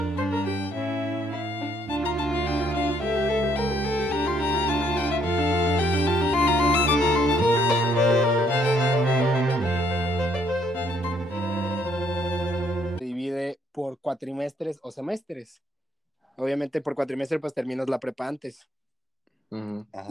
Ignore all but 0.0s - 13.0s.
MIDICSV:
0, 0, Header, 1, 5, 480
1, 0, Start_track
1, 0, Key_signature, -1, "minor"
1, 0, Tempo, 567108
1, 631, Time_signature, 2, 2, 24, 8
1, 2553, Tempo, 549451
1, 5448, Key_signature, -1, "major"
1, 7353, Tempo, 558659
1, 11210, End_track
2, 0, Start_track
2, 0, Title_t, "Violin"
2, 0, Program_c, 0, 40
2, 145, Note_on_c, 0, 84, 67
2, 194, Note_off_c, 0, 84, 0
2, 268, Note_on_c, 0, 82, 67
2, 386, Note_off_c, 0, 82, 0
2, 393, Note_on_c, 0, 79, 64
2, 622, Note_off_c, 0, 79, 0
2, 627, Note_on_c, 0, 76, 54
2, 1104, Note_off_c, 0, 76, 0
2, 1116, Note_on_c, 0, 77, 63
2, 1568, Note_off_c, 0, 77, 0
2, 1601, Note_on_c, 0, 81, 92
2, 1649, Note_off_c, 0, 81, 0
2, 1737, Note_on_c, 0, 82, 77
2, 1782, Note_off_c, 0, 82, 0
2, 1848, Note_on_c, 0, 81, 82
2, 1894, Note_off_c, 0, 81, 0
2, 1977, Note_on_c, 0, 77, 74
2, 2087, Note_on_c, 0, 79, 80
2, 2099, Note_off_c, 0, 77, 0
2, 2314, Note_off_c, 0, 79, 0
2, 2319, Note_on_c, 0, 77, 81
2, 2549, Note_off_c, 0, 77, 0
2, 2554, Note_on_c, 0, 76, 85
2, 3026, Note_on_c, 0, 79, 84
2, 3039, Note_off_c, 0, 76, 0
2, 3514, Note_on_c, 0, 82, 95
2, 3527, Note_off_c, 0, 79, 0
2, 3650, Note_on_c, 0, 84, 78
2, 3663, Note_off_c, 0, 82, 0
2, 3761, Note_off_c, 0, 84, 0
2, 3766, Note_on_c, 0, 82, 101
2, 4011, Note_on_c, 0, 81, 89
2, 4024, Note_off_c, 0, 82, 0
2, 4257, Note_on_c, 0, 79, 94
2, 4270, Note_off_c, 0, 81, 0
2, 4374, Note_off_c, 0, 79, 0
2, 4384, Note_on_c, 0, 76, 85
2, 4429, Note_off_c, 0, 76, 0
2, 4495, Note_on_c, 0, 77, 97
2, 4975, Note_on_c, 0, 79, 101
2, 4988, Note_off_c, 0, 77, 0
2, 5219, Note_on_c, 0, 81, 90
2, 5232, Note_off_c, 0, 79, 0
2, 5350, Note_on_c, 0, 82, 104
2, 5363, Note_off_c, 0, 81, 0
2, 5452, Note_on_c, 0, 84, 121
2, 5465, Note_off_c, 0, 82, 0
2, 5573, Note_on_c, 0, 82, 106
2, 5586, Note_off_c, 0, 84, 0
2, 5677, Note_on_c, 0, 84, 121
2, 5690, Note_off_c, 0, 82, 0
2, 5812, Note_on_c, 0, 88, 116
2, 5825, Note_off_c, 0, 84, 0
2, 5922, Note_off_c, 0, 88, 0
2, 5928, Note_on_c, 0, 86, 118
2, 5974, Note_off_c, 0, 86, 0
2, 6048, Note_on_c, 0, 82, 101
2, 6166, Note_on_c, 0, 84, 89
2, 6179, Note_off_c, 0, 82, 0
2, 6275, Note_off_c, 0, 84, 0
2, 6281, Note_on_c, 0, 81, 104
2, 6381, Note_off_c, 0, 81, 0
2, 6386, Note_on_c, 0, 82, 114
2, 6859, Note_off_c, 0, 82, 0
2, 6868, Note_on_c, 0, 74, 94
2, 7333, Note_off_c, 0, 74, 0
2, 7338, Note_on_c, 0, 77, 99
2, 7461, Note_off_c, 0, 77, 0
2, 7470, Note_on_c, 0, 79, 83
2, 7582, Note_off_c, 0, 79, 0
2, 7587, Note_on_c, 0, 77, 94
2, 7715, Note_on_c, 0, 74, 90
2, 7728, Note_off_c, 0, 77, 0
2, 7819, Note_off_c, 0, 74, 0
2, 7824, Note_on_c, 0, 76, 91
2, 7955, Note_on_c, 0, 74, 81
2, 7968, Note_off_c, 0, 76, 0
2, 8063, Note_off_c, 0, 74, 0
2, 8068, Note_on_c, 0, 76, 74
2, 8117, Note_off_c, 0, 76, 0
2, 8198, Note_on_c, 0, 79, 72
2, 8245, Note_off_c, 0, 79, 0
2, 8308, Note_on_c, 0, 77, 75
2, 9027, Note_off_c, 0, 77, 0
2, 9277, Note_on_c, 0, 77, 74
2, 9393, Note_off_c, 0, 77, 0
2, 9400, Note_on_c, 0, 81, 64
2, 9450, Note_off_c, 0, 81, 0
2, 9518, Note_on_c, 0, 84, 78
2, 9587, Note_off_c, 0, 84, 0
2, 9756, Note_on_c, 0, 82, 70
2, 10242, Note_on_c, 0, 81, 74
2, 10254, Note_off_c, 0, 82, 0
2, 10956, Note_off_c, 0, 81, 0
2, 11210, End_track
3, 0, Start_track
3, 0, Title_t, "Violin"
3, 0, Program_c, 1, 40
3, 0, Note_on_c, 1, 62, 62
3, 142, Note_off_c, 1, 62, 0
3, 158, Note_on_c, 1, 62, 55
3, 625, Note_off_c, 1, 62, 0
3, 637, Note_on_c, 1, 61, 46
3, 1062, Note_off_c, 1, 61, 0
3, 1124, Note_on_c, 1, 64, 49
3, 1192, Note_off_c, 1, 64, 0
3, 1364, Note_on_c, 1, 62, 46
3, 1432, Note_off_c, 1, 62, 0
3, 1607, Note_on_c, 1, 65, 71
3, 2549, Note_on_c, 1, 67, 64
3, 2562, Note_off_c, 1, 65, 0
3, 2784, Note_off_c, 1, 67, 0
3, 2789, Note_on_c, 1, 69, 63
3, 2859, Note_off_c, 1, 69, 0
3, 3041, Note_on_c, 1, 70, 66
3, 3111, Note_off_c, 1, 70, 0
3, 3276, Note_on_c, 1, 69, 70
3, 3514, Note_on_c, 1, 67, 77
3, 3527, Note_off_c, 1, 69, 0
3, 4011, Note_on_c, 1, 65, 73
3, 4024, Note_off_c, 1, 67, 0
3, 4484, Note_off_c, 1, 65, 0
3, 4489, Note_on_c, 1, 69, 83
3, 4981, Note_on_c, 1, 67, 78
3, 4994, Note_off_c, 1, 69, 0
3, 5446, Note_on_c, 1, 65, 88
3, 5460, Note_off_c, 1, 67, 0
3, 5920, Note_off_c, 1, 65, 0
3, 5927, Note_on_c, 1, 69, 90
3, 6390, Note_off_c, 1, 69, 0
3, 6395, Note_on_c, 1, 70, 87
3, 6465, Note_off_c, 1, 70, 0
3, 6640, Note_on_c, 1, 74, 93
3, 6710, Note_off_c, 1, 74, 0
3, 6875, Note_on_c, 1, 72, 87
3, 7110, Note_on_c, 1, 70, 80
3, 7123, Note_off_c, 1, 72, 0
3, 7339, Note_off_c, 1, 70, 0
3, 7344, Note_on_c, 1, 69, 84
3, 7816, Note_off_c, 1, 69, 0
3, 7828, Note_on_c, 1, 67, 70
3, 8312, Note_on_c, 1, 69, 62
3, 8325, Note_off_c, 1, 67, 0
3, 8751, Note_off_c, 1, 69, 0
3, 8794, Note_on_c, 1, 72, 64
3, 8844, Note_off_c, 1, 72, 0
3, 8925, Note_on_c, 1, 74, 60
3, 8973, Note_off_c, 1, 74, 0
3, 9036, Note_on_c, 1, 72, 57
3, 9278, Note_off_c, 1, 72, 0
3, 9293, Note_on_c, 1, 69, 48
3, 9736, Note_off_c, 1, 69, 0
3, 9768, Note_on_c, 1, 72, 53
3, 11160, Note_off_c, 1, 72, 0
3, 11210, End_track
4, 0, Start_track
4, 0, Title_t, "Viola"
4, 0, Program_c, 2, 41
4, 151, Note_on_c, 2, 72, 56
4, 198, Note_off_c, 2, 72, 0
4, 269, Note_on_c, 2, 70, 53
4, 317, Note_off_c, 2, 70, 0
4, 391, Note_on_c, 2, 67, 55
4, 458, Note_off_c, 2, 67, 0
4, 633, Note_on_c, 2, 64, 47
4, 1107, Note_off_c, 2, 64, 0
4, 1600, Note_on_c, 2, 62, 58
4, 1720, Note_on_c, 2, 65, 50
4, 1733, Note_off_c, 2, 62, 0
4, 1835, Note_on_c, 2, 62, 53
4, 1848, Note_off_c, 2, 65, 0
4, 1959, Note_on_c, 2, 65, 56
4, 1972, Note_off_c, 2, 62, 0
4, 2073, Note_off_c, 2, 65, 0
4, 2078, Note_on_c, 2, 62, 47
4, 2199, Note_on_c, 2, 65, 48
4, 2212, Note_off_c, 2, 62, 0
4, 2320, Note_on_c, 2, 62, 52
4, 2332, Note_off_c, 2, 65, 0
4, 2434, Note_on_c, 2, 65, 48
4, 2446, Note_off_c, 2, 62, 0
4, 2552, Note_off_c, 2, 65, 0
4, 2558, Note_on_c, 2, 69, 59
4, 2676, Note_on_c, 2, 67, 54
4, 2689, Note_off_c, 2, 69, 0
4, 2789, Note_on_c, 2, 69, 56
4, 2802, Note_off_c, 2, 67, 0
4, 2915, Note_on_c, 2, 67, 53
4, 2928, Note_off_c, 2, 69, 0
4, 3032, Note_off_c, 2, 67, 0
4, 3037, Note_on_c, 2, 69, 51
4, 3158, Note_on_c, 2, 67, 53
4, 3171, Note_off_c, 2, 69, 0
4, 3279, Note_on_c, 2, 69, 53
4, 3292, Note_off_c, 2, 67, 0
4, 3396, Note_on_c, 2, 67, 49
4, 3409, Note_off_c, 2, 69, 0
4, 3508, Note_off_c, 2, 67, 0
4, 3513, Note_on_c, 2, 62, 61
4, 3636, Note_on_c, 2, 65, 54
4, 3649, Note_off_c, 2, 62, 0
4, 3759, Note_on_c, 2, 62, 57
4, 3772, Note_off_c, 2, 65, 0
4, 3882, Note_on_c, 2, 65, 59
4, 3895, Note_off_c, 2, 62, 0
4, 4000, Note_off_c, 2, 65, 0
4, 4005, Note_on_c, 2, 62, 59
4, 4121, Note_on_c, 2, 65, 56
4, 4134, Note_off_c, 2, 62, 0
4, 4249, Note_on_c, 2, 62, 61
4, 4262, Note_off_c, 2, 65, 0
4, 4372, Note_on_c, 2, 65, 56
4, 4385, Note_off_c, 2, 62, 0
4, 4492, Note_off_c, 2, 65, 0
4, 4497, Note_on_c, 2, 65, 68
4, 4618, Note_on_c, 2, 62, 59
4, 4631, Note_off_c, 2, 65, 0
4, 4739, Note_on_c, 2, 65, 61
4, 4753, Note_off_c, 2, 62, 0
4, 4862, Note_on_c, 2, 62, 63
4, 4875, Note_off_c, 2, 65, 0
4, 4973, Note_off_c, 2, 62, 0
4, 4979, Note_on_c, 2, 65, 60
4, 5102, Note_on_c, 2, 62, 66
4, 5115, Note_off_c, 2, 65, 0
4, 5220, Note_on_c, 2, 65, 70
4, 5233, Note_off_c, 2, 62, 0
4, 5340, Note_on_c, 2, 62, 63
4, 5353, Note_off_c, 2, 65, 0
4, 5453, Note_off_c, 2, 62, 0
4, 5462, Note_on_c, 2, 62, 74
4, 5575, Note_on_c, 2, 65, 65
4, 5588, Note_off_c, 2, 62, 0
4, 5690, Note_on_c, 2, 62, 71
4, 5703, Note_off_c, 2, 65, 0
4, 5807, Note_on_c, 2, 65, 72
4, 5820, Note_off_c, 2, 62, 0
4, 5920, Note_off_c, 2, 65, 0
4, 5925, Note_on_c, 2, 62, 68
4, 6047, Note_on_c, 2, 65, 68
4, 6060, Note_off_c, 2, 62, 0
4, 6169, Note_on_c, 2, 62, 67
4, 6182, Note_off_c, 2, 65, 0
4, 6290, Note_on_c, 2, 65, 61
4, 6303, Note_off_c, 2, 62, 0
4, 6404, Note_off_c, 2, 65, 0
4, 6411, Note_on_c, 2, 70, 75
4, 6528, Note_on_c, 2, 67, 67
4, 6541, Note_off_c, 2, 70, 0
4, 6645, Note_on_c, 2, 70, 66
4, 6658, Note_off_c, 2, 67, 0
4, 6760, Note_on_c, 2, 67, 68
4, 6773, Note_off_c, 2, 70, 0
4, 6869, Note_off_c, 2, 67, 0
4, 6875, Note_on_c, 2, 70, 68
4, 7000, Note_on_c, 2, 67, 65
4, 7013, Note_off_c, 2, 70, 0
4, 7118, Note_on_c, 2, 70, 72
4, 7131, Note_off_c, 2, 67, 0
4, 7239, Note_on_c, 2, 67, 64
4, 7252, Note_off_c, 2, 70, 0
4, 7350, Note_off_c, 2, 67, 0
4, 7355, Note_on_c, 2, 72, 70
4, 7479, Note_on_c, 2, 69, 62
4, 7492, Note_off_c, 2, 72, 0
4, 7596, Note_on_c, 2, 72, 65
4, 7609, Note_off_c, 2, 69, 0
4, 7709, Note_on_c, 2, 69, 62
4, 7722, Note_off_c, 2, 72, 0
4, 7820, Note_off_c, 2, 69, 0
4, 7826, Note_on_c, 2, 72, 54
4, 7943, Note_on_c, 2, 70, 52
4, 7956, Note_off_c, 2, 72, 0
4, 8063, Note_on_c, 2, 72, 54
4, 8076, Note_off_c, 2, 70, 0
4, 8184, Note_on_c, 2, 70, 48
4, 8196, Note_off_c, 2, 72, 0
4, 8301, Note_off_c, 2, 70, 0
4, 8306, Note_on_c, 2, 72, 59
4, 8427, Note_on_c, 2, 69, 51
4, 8440, Note_off_c, 2, 72, 0
4, 8552, Note_on_c, 2, 72, 48
4, 8565, Note_off_c, 2, 69, 0
4, 8677, Note_on_c, 2, 69, 50
4, 8690, Note_off_c, 2, 72, 0
4, 8796, Note_off_c, 2, 69, 0
4, 8801, Note_on_c, 2, 72, 45
4, 8922, Note_on_c, 2, 69, 46
4, 8935, Note_off_c, 2, 72, 0
4, 9053, Note_on_c, 2, 72, 47
4, 9066, Note_off_c, 2, 69, 0
4, 9171, Note_on_c, 2, 69, 45
4, 9184, Note_off_c, 2, 72, 0
4, 9287, Note_off_c, 2, 69, 0
4, 9292, Note_on_c, 2, 60, 51
4, 9735, Note_off_c, 2, 60, 0
4, 9771, Note_on_c, 2, 64, 50
4, 10213, Note_off_c, 2, 64, 0
4, 10242, Note_on_c, 2, 65, 54
4, 11158, Note_off_c, 2, 65, 0
4, 11210, End_track
5, 0, Start_track
5, 0, Title_t, "Cello"
5, 0, Program_c, 3, 42
5, 0, Note_on_c, 3, 41, 60
5, 151, Note_on_c, 3, 43, 56
5, 164, Note_off_c, 3, 41, 0
5, 627, Note_off_c, 3, 43, 0
5, 632, Note_on_c, 3, 45, 47
5, 1413, Note_off_c, 3, 45, 0
5, 1601, Note_on_c, 3, 38, 68
5, 2554, Note_on_c, 3, 37, 66
5, 2567, Note_off_c, 3, 38, 0
5, 3509, Note_off_c, 3, 37, 0
5, 3514, Note_on_c, 3, 38, 75
5, 4490, Note_on_c, 3, 41, 74
5, 4503, Note_off_c, 3, 38, 0
5, 5437, Note_off_c, 3, 41, 0
5, 5442, Note_on_c, 3, 38, 84
5, 6401, Note_on_c, 3, 46, 84
5, 6414, Note_off_c, 3, 38, 0
5, 7341, Note_off_c, 3, 46, 0
5, 7347, Note_on_c, 3, 48, 84
5, 8306, Note_on_c, 3, 41, 67
5, 8319, Note_off_c, 3, 48, 0
5, 9109, Note_off_c, 3, 41, 0
5, 9281, Note_on_c, 3, 41, 53
5, 9730, Note_off_c, 3, 41, 0
5, 9765, Note_on_c, 3, 43, 52
5, 10234, Note_off_c, 3, 43, 0
5, 10243, Note_on_c, 3, 41, 59
5, 11206, Note_off_c, 3, 41, 0
5, 11210, End_track
0, 0, End_of_file